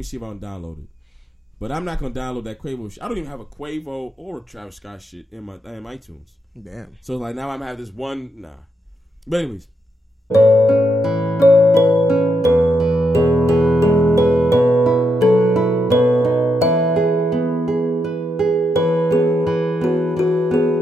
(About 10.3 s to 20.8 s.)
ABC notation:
X:1
M:3/4
L:1/8
Q:1/4=86
K:E
V:1 name="Kalimba"
c2 z c B2 | B2 G G G B | B2 A2 B2 | e4 z2 |
B G2 F F G |]
V:2 name="Nylon-string guitar"
A,, C E, C E C | E,, E, B,, E, G, E, | B,, E F, E B,, D | E, G B, G B G |
E, B, E, B, E, B, |]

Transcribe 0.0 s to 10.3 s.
me see if I can download it. But I'm not gonna download that Quavo shit. I don't even have a Quavo or a Travis Scott shit in my in iTunes. Damn. So like now I'm have this one. Nah. But anyways,